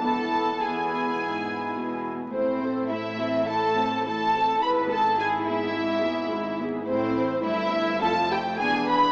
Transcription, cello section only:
X:1
M:4/4
L:1/8
Q:1/4=105
K:Am
V:1 name="Cello section" clef=bass
E,,2 E,,2 ^G,,2 B,,2 | A,,8 | ^G,,8 | A,,2 G,,2 F,,2 E,,2 |]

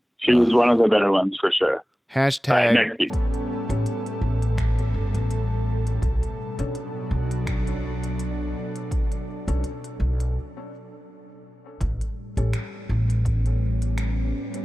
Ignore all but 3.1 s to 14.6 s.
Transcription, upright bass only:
X:1
M:4/4
L:1/16
Q:"Swing 16ths" 1/4=83
K:Amix
V:1 name="Upright bass" clef=bass
z3 A,,, z2 A,,,4 G,,, A,,,4- A,,, | B,,, z2 B,,, z2 B,,,8 z2 | z3 B,,, z2 B,,,2 z8 | A,,, z2 A,,, z2 A,,,8 z2 |]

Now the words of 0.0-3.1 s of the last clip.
She was one of the better ones for sure. Hashtag beef.